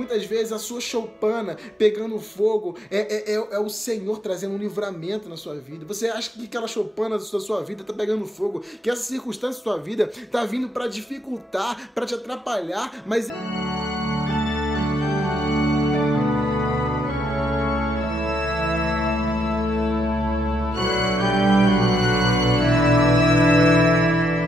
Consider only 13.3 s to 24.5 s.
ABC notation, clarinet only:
X:1
M:4/4
L:1/16
Q:1/4=65
K:D
V:1 name="Clarinet"
F4 A2 F G F3 D B,4 | C4 E8 z4 | F2 G2 F4 E8 |]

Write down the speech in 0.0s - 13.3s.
muitas vezes a sua choupana pegando fogo é, é, é, é, o Senhor trazendo um livramento na sua vida. Você acha que aquela choupana da sua, vida está pegando fogo, que essa circunstância da sua vida está vindo para dificultar, para te atrapalhar, mas